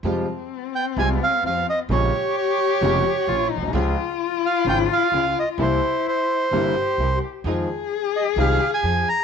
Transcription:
0.03 0.24 F2 medium
0.03 0.24 C3 medium
0.03 0.25 F3 medium
0.03 0.24 G3 medium
0.03 0.24 G#3 medium
0.03 0.25 G#3 medium
0.03 1.86 C4 medium
0.03 0.24 F4 medium
0.03 0.25 F4 medium
0.03 0.24 G4 medium
0.75 0.86 G5 medium
0.97 1.17 C2 medium
0.97 1.17 C3 medium
0.97 1.17 G3 medium
0.97 1.17 G#3 medium
0.97 1.17 F4 medium
0.97 1.18 F4 medium
0.97 1.17 G4 medium
0.97 1.09 G#5 loud
1.24 1.44 F5 medium
1.43 1.63 F2 medium
1.43 1.64 F2 soft
1.43 1.64 F3 soft
1.43 1.64 G#3 soft
1.43 1.64 F4 soft
1.43 1.64 G4 soft
1.43 1.67 F5 medium
1.70 1.79 D#5 medium
1.89 2.09 A#1 medium
1.89 2.10 A#1 medium
1.89 2.10 A#2 medium
1.89 2.10 C#3 medium
1.89 2.10 G#3 medium
1.89 2.09 A#3 medium
1.89 2.10 A#3 medium
1.89 2.10 C#4 medium
1.89 2.10 F4 medium
1.89 3.30 G4 loud
1.89 2.10 G#4 medium
1.89 2.36 C#5 medium
2.38 3.48 C#5 medium
2.81 3.01 F1 medium
2.81 3.02 F1 medium
2.81 3.02 F2 medium
2.81 3.02 C#3 medium
2.81 3.02 G#3 medium
2.81 3.01 A#3 medium
2.81 3.02 A#3 medium
2.81 3.01 C#4 medium
2.81 3.02 F4 medium
2.81 3.02 G#4 medium
3.27 3.47 A#1 medium
3.27 3.48 A#1 medium
3.27 3.48 A#2 medium
3.27 3.47 A#3 soft
3.27 3.47 C#4 soft
3.27 3.52 F4 medium
3.27 3.48 G#4 medium
3.50 3.75 D#4 medium
3.56 3.61 A#1 soft
3.56 3.63 A#1 soft
3.62 3.67 B1 medium
3.62 3.69 B1 medium
3.67 3.72 C2 medium
3.67 3.74 C2 medium
3.72 3.93 C#2 medium
3.72 3.94 C#2 medium
3.72 3.94 C#3 medium
3.72 3.94 F3 medium
3.72 3.94 G#3 medium
3.72 3.93 C#4 medium
3.72 3.93 F4 medium
3.72 5.60 F4 loud
3.72 3.94 F4 medium
3.72 3.93 G#4 medium
4.46 4.66 F5 medium
4.65 4.85 G#1 medium
4.65 4.86 G#1 medium
4.65 4.86 G#2 medium
4.65 4.86 C#3 medium
4.65 4.86 F3 medium
4.65 4.86 G#3 medium
4.65 4.85 C#4 medium
4.65 4.86 F4 medium
4.65 4.86 G#4 medium
4.69 4.79 G5 loud
4.93 5.39 F5 medium
5.12 5.32 C#2 medium
5.12 5.33 C#2 soft
5.12 5.33 C#3 medium
5.12 5.32 C#4 soft
5.12 5.32 F4 soft
5.12 5.32 G#4 medium
5.39 5.49 D#5 medium
5.58 5.78 C2 medium
5.58 5.79 C2 medium
5.58 5.78 C3 medium
5.58 5.79 G3 medium
5.58 5.79 A#3 medium
5.58 5.78 C4 medium
5.58 5.78 E4 medium
5.58 6.51 E4 medium
5.58 5.79 E4 medium
5.58 5.78 A#4 medium
5.62 6.07 C5 medium
6.08 7.19 C5 medium
6.51 6.71 G1 medium
6.51 6.72 G1 medium
6.51 6.72 G2 medium
6.51 6.71 C3 medium
6.51 6.71 G3 medium
6.51 6.71 A#3 medium
6.51 6.71 C4 medium
6.51 6.71 E4 medium
6.51 6.76 E4 medium
6.51 6.72 E4 medium
6.51 6.71 A#4 medium
6.75 7.22 G4 medium
6.97 7.17 C2 medium
6.97 7.19 C2 soft
6.97 7.19 C3 soft
6.97 7.18 C4 soft
6.97 7.18 E4 soft
6.97 7.18 A#4 medium
7.44 7.64 F2 medium
7.44 7.66 F2 medium
7.44 7.66 D#3 medium
7.44 7.66 F3 medium
7.44 7.66 G#3 medium
7.44 7.66 C4 medium
7.44 7.64 D#4 medium
7.44 7.65 F4 medium
7.44 7.66 F4 medium
7.44 7.65 G#4 medium
7.44 9.24 G#4 loud
8.16 8.26 D#5 medium
8.36 8.56 C2 medium
8.36 8.57 C2 medium
8.36 8.57 C3 medium
8.36 8.57 D#3 medium
8.36 8.57 G#3 medium
8.36 8.57 C4 medium
8.36 8.57 D#4 medium
8.36 8.57 F4 medium
8.36 8.57 G#4 medium
8.36 8.71 F5 medium
8.74 9.09 G#5 medium
8.83 9.03 F2 medium
8.83 9.03 F2 soft
8.83 9.03 F3 medium
8.83 9.03 D#4 soft
8.83 9.03 F4 soft
8.83 9.03 G#4 soft
9.09 9.24 A#5 loud

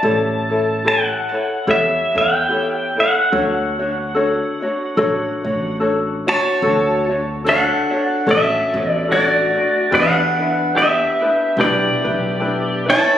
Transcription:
0.00 1.10 A1 medium
0.00 0.50 E4 medium
0.00 0.50 G4 medium
0.00 0.88 A5 medium
0.04 0.50 A4 medium
0.04 0.48 C#5 medium
0.49 0.84 E4 soft
0.49 0.85 A4 soft
0.49 0.85 C#5 soft
0.84 1.32 E4 medium
0.84 1.32 G4 medium
0.84 1.32 A4 medium
0.84 1.31 C#5 medium
0.84 1.72 F#5 medium
1.32 1.67 E4 soft
1.32 1.66 A4 soft
1.32 1.67 C#5 soft
1.67 1.98 E2 medium
1.67 2.15 E4 medium
1.67 2.15 G4 medium
1.67 2.14 A4 medium
1.67 2.13 C#5 medium
1.67 2.17 E5 medium
2.15 2.92 E2 medium
2.15 2.48 E4 soft
2.15 2.49 A4 medium
2.15 2.50 C#5 medium
2.15 3.00 G5 medium
2.49 2.97 E4 medium
2.49 2.97 G4 soft
2.49 2.96 A4 medium
2.49 2.95 C#5 medium
2.96 3.32 E4 soft
2.96 3.30 A4 soft
2.96 3.31 C#5 soft
2.96 5.77 F#5 medium
3.32 4.40 D2 medium
3.32 3.80 D4 medium
3.32 3.79 F#4 medium
3.32 3.79 A4 medium
3.32 3.78 C#5 medium
3.79 4.14 D4 soft
3.79 4.15 F#4 soft
3.79 4.15 C#5 soft
4.15 4.63 D4 medium
4.15 4.62 F#4 medium
4.15 4.62 A4 medium
4.15 4.61 C#5 medium
4.62 4.97 D4 soft
4.62 4.97 F#4 soft
4.62 4.97 C#5 medium
4.97 5.28 A1 medium
4.97 5.45 D4 medium
4.97 5.44 F#4 medium
4.97 5.44 A4 medium
4.97 5.43 C#5 medium
5.44 6.21 A1 medium
5.44 5.79 D4 soft
5.44 5.80 F#4 medium
5.44 5.80 C#5 medium
5.80 6.27 D4 medium
5.80 6.27 F#4 medium
5.80 6.27 A4 medium
5.80 6.26 C#5 medium
6.27 6.62 D4 soft
6.27 6.62 F#4 medium
6.27 7.06 F#4 medium
6.27 6.62 C#5 medium
6.27 7.07 C#5 medium
6.27 7.06 A5 medium
6.62 7.69 D2 medium
6.62 7.10 D4 medium
6.62 7.09 F#4 medium
6.62 7.10 A4 medium
6.62 7.08 C#5 medium
7.09 7.44 D4 soft
7.09 7.44 F#4 soft
7.09 7.45 C#5 soft
7.44 7.92 D4 medium
7.44 8.24 D4 medium
7.44 7.91 F#4 medium
7.44 7.92 A4 medium
7.44 7.90 C#5 medium
7.49 8.25 A4 medium
7.49 8.31 F#5 medium
7.91 8.27 D4 soft
7.91 8.26 F#4 soft
7.91 8.26 C#5 medium
8.27 8.57 A1 medium
8.27 8.85 C#4 medium
8.27 8.73 F#4 medium
8.27 8.74 A4 medium
8.27 9.07 A4 medium
8.27 8.72 C#5 medium
8.31 8.91 E5 medium
8.73 9.50 A1 medium
8.73 9.08 F#4 medium
8.73 9.09 C#5 medium
8.85 9.06 B3 medium
8.91 9.12 D5 medium
9.08 9.56 D4 medium
9.08 9.56 F#4 medium
9.08 9.89 F#4 medium
9.08 9.56 A4 medium
9.12 9.89 A3 medium
9.12 9.96 D5 medium
9.57 9.91 D4 soft
9.57 9.91 F#4 soft
9.91 10.99 E2 loud
9.91 10.39 D4 medium
9.91 10.39 E4 medium
9.91 10.39 G4 medium
9.91 10.38 B4 medium
9.91 10.71 B4 medium
9.91 10.77 F#5 medium
9.95 10.72 D4 medium
10.40 10.75 D4 soft
10.40 10.75 E4 soft
10.40 10.75 B4 soft
10.75 11.55 B3 medium
10.75 11.22 D4 medium
10.75 11.22 E4 medium
10.75 11.22 G4 medium
10.75 11.54 G4 medium
10.75 11.21 B4 medium
10.75 11.60 E5 medium
11.22 11.57 D4 soft
11.22 11.58 E4 soft
11.22 11.57 B4 medium
11.57 11.88 B1 medium
11.57 12.05 D4 medium
11.57 12.04 E4 medium
11.57 12.05 G4 medium
11.57 12.84 G4 medium
11.57 12.03 B4 medium
11.61 12.85 B3 medium
11.61 12.93 D5 medium
12.04 12.81 B1 medium
12.04 12.39 D4 soft
12.04 12.40 E4 medium
12.04 12.39 B4 medium
12.40 12.87 D4 medium
12.40 12.86 E4 medium
12.40 12.87 G4 medium
12.40 12.85 B4 medium
12.86 13.18 D4 soft
12.86 13.18 E4 soft
12.86 13.18 B4 soft
12.86 13.18 C#5 medium
12.90 13.18 E4 medium
12.90 13.18 A5 loud

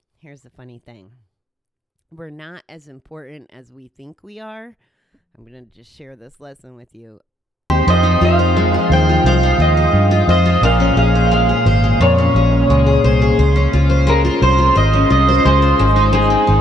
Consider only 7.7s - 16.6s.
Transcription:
7.70 7.80 D#2 medium
7.70 7.87 G#3 medium
7.70 8.56 C4 medium
7.70 8.03 D#4 medium
7.70 7.94 G4 medium
7.70 7.88 C5 medium
7.70 7.90 C5 loud
7.87 8.15 F2 loud
7.87 9.26 F3 medium
7.87 8.39 C5 medium
7.87 8.24 D#5 loud
8.03 9.42 D#4 medium
8.21 8.76 F2 medium
8.21 8.74 F4 medium
8.21 8.93 F5 loud
8.39 8.91 C5 medium
8.57 10.66 G#3 medium
8.74 9.09 F4 medium
8.90 9.18 D#2 medium
8.90 9.26 C5 medium
8.90 9.27 G5 loud
9.09 9.59 F4 medium
9.24 9.52 C2 medium
9.24 12.76 F3 medium
9.24 9.77 C5 medium
9.24 9.61 F5 loud
9.43 10.70 D#4 medium
9.58 9.86 D#2 medium
9.58 10.11 F4 medium
9.58 10.29 D#5 loud
9.77 10.28 C5 medium
9.93 10.21 G2 loud
10.11 10.45 F4 medium
10.27 10.55 F2 medium
10.27 10.63 C5 medium
10.27 10.65 D#5 loud
10.45 10.97 F4 medium
10.61 10.89 A#1 loud
10.61 11.99 A#2 medium
10.61 11.15 C5 medium
10.61 10.98 F5 loud
10.80 12.18 C#4 medium
10.96 11.51 A#1 loud
10.96 11.49 G#4 medium
10.96 11.33 F5 loud
11.15 11.66 C5 medium
11.31 12.70 G#3 medium
11.31 11.98 F5 loud
11.49 11.83 G#4 medium
11.66 11.93 G#1 medium
11.66 12.04 C5 medium
11.84 12.36 G#4 medium
12.00 12.28 F2 medium
12.00 13.38 A#2 medium
12.00 13.00 C#5 medium
12.18 13.55 C#4 medium
12.35 12.62 A#1 loud
12.35 12.86 G#4 medium
12.69 12.97 C#2 medium
12.69 14.06 G#3 medium
12.86 13.21 G#4 medium
13.04 13.31 C2 medium
13.04 13.39 C5 medium
13.22 13.73 G#4 medium
13.38 13.66 C#2 loud
13.38 13.89 C5 medium
13.56 14.92 C#4 medium
13.73 14.28 C#2 loud
13.73 14.23 F4 medium
13.90 14.42 C5 medium
14.07 15.45 G#3 medium
14.07 14.18 A#4 loud
14.25 14.57 F4 medium
14.42 14.69 C2 loud
14.42 14.75 C5 medium
14.42 14.77 C5 loud
14.58 15.09 F4 medium
14.75 15.04 G#1 loud
14.75 15.28 C5 medium
14.75 15.11 D#5 loud
14.93 15.86 C#4 medium
15.10 15.38 C2 medium
15.10 15.61 F4 medium
15.10 15.43 D#5 loud
15.29 15.87 C5 medium
15.45 15.72 C#2 loud
15.45 15.79 G#3 medium
15.45 16.10 C5 loud
15.62 15.86 F4 medium
15.79 16.34 G#1 medium
15.79 16.12 G#3 medium
15.96 16.47 D#4 medium
16.13 16.61 G#3 medium
16.13 16.61 G#4 medium
16.30 16.61 C4 medium
16.47 16.61 G#1 loud
16.47 16.61 D#4 medium

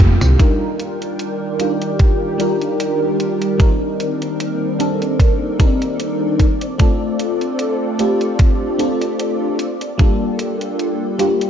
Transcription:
0.00 0.17 F1 medium
0.00 0.38 G3 medium
0.00 0.36 A#3 medium
0.00 0.41 A#3 medium
0.00 0.39 D4 medium
0.00 0.41 F4 medium
0.00 0.42 G4 medium
0.00 0.36 A4 loud
0.00 0.36 F5 medium
0.00 0.36 G5 medium
0.00 0.36 D6 medium
0.21 0.36 C2 medium
0.21 closed hi-hat medium
0.21 mid tom medium
0.21 tambourine medium
0.38 6.36 D#3 medium
0.38 1.55 G3 medium
0.38 1.55 D4 medium
0.38 1.55 D#4 medium
0.38 1.56 F4 medium
0.38 3.56 A#4 medium
0.38 1.56 A#4 medium
0.38 3.56 D5 medium
0.38 3.56 G5 medium
0.38 kick loud
0.38 closed hi-hat medium
0.80 closed hi-hat medium
1.02 closed hi-hat soft
1.19 closed hi-hat medium
1.59 2.35 G3 medium
1.59 2.35 D4 medium
1.59 2.35 D#4 medium
1.59 2.36 F4 medium
1.59 2.36 G4 medium
1.59 closed hi-hat medium
1.82 closed hi-hat soft
1.99 kick loud
1.99 closed hi-hat medium
2.38 3.55 G3 medium
2.38 3.55 D4 medium
2.38 3.55 D#4 medium
2.38 3.56 F4 medium
2.38 3.56 A#4 medium
2.38 closed hi-hat medium
2.62 closed hi-hat soft
2.80 closed hi-hat medium
3.20 closed hi-hat medium
3.42 closed hi-hat medium
3.58 4.75 G3 medium
3.58 6.37 A#3 medium
3.58 4.75 C4 medium
3.58 6.37 C4 medium
3.58 4.75 D4 medium
3.58 4.76 D#4 medium
3.58 4.76 A#4 medium
3.58 11.16 D5 medium
3.58 kick loud
3.58 closed hi-hat medium
4.00 closed hi-hat medium
4.22 closed hi-hat soft
4.40 closed hi-hat medium
4.79 5.55 G3 medium
4.79 5.55 C4 medium
4.79 5.55 D4 medium
4.79 5.55 D#4 medium
4.79 5.56 A4 medium
4.79 closed hi-hat medium
5.02 closed hi-hat soft
5.20 kick loud
5.20 closed hi-hat medium
5.59 6.37 G3 medium
5.59 6.37 C4 medium
5.59 6.38 D4 medium
5.59 6.38 D#4 medium
5.59 6.38 A#4 medium
5.59 kick loud
5.59 closed hi-hat medium
5.82 closed hi-hat medium
6.00 closed hi-hat medium
6.40 9.57 C4 medium
6.40 11.50 F4 medium
6.40 9.57 A4 medium
6.40 kick medium
6.40 closed hi-hat medium
6.61 closed hi-hat medium
6.78 7.95 A3 medium
6.78 7.95 C4 medium
6.78 7.95 D4 medium
6.78 7.96 F4 medium
6.78 7.96 A4 medium
6.78 kick loud
6.78 closed hi-hat medium
7.19 closed hi-hat medium
7.41 closed hi-hat medium
7.59 closed hi-hat medium
7.99 8.75 A3 medium
7.99 8.75 C4 medium
7.99 8.75 D4 medium
7.99 8.76 F4 medium
7.99 8.76 G4 medium
7.99 closed hi-hat medium
8.21 closed hi-hat soft
8.39 kick loud
8.39 closed hi-hat medium
8.78 9.57 A3 medium
8.78 9.57 C4 medium
8.78 9.57 D4 medium
8.78 9.58 F4 medium
8.78 9.58 A4 medium
8.78 closed hi-hat medium
9.02 closed hi-hat soft
9.20 closed hi-hat medium
9.59 11.50 A#3 medium
9.59 11.50 G4 medium
9.59 closed hi-hat medium
9.81 closed hi-hat medium
9.98 11.14 G3 medium
9.98 11.15 A#3 medium
9.98 11.15 D4 medium
9.98 11.16 F4 medium
9.98 11.16 A4 medium
9.98 kick loud
9.98 closed hi-hat medium
10.39 closed hi-hat medium
10.61 closed hi-hat soft
10.79 closed hi-hat medium
11.18 11.50 G3 medium
11.18 11.50 A#3 medium
11.18 11.50 D4 medium
11.18 11.50 F4 medium
11.18 11.50 G4 medium
11.18 11.50 C5 medium
11.18 closed hi-hat medium
11.41 closed hi-hat soft

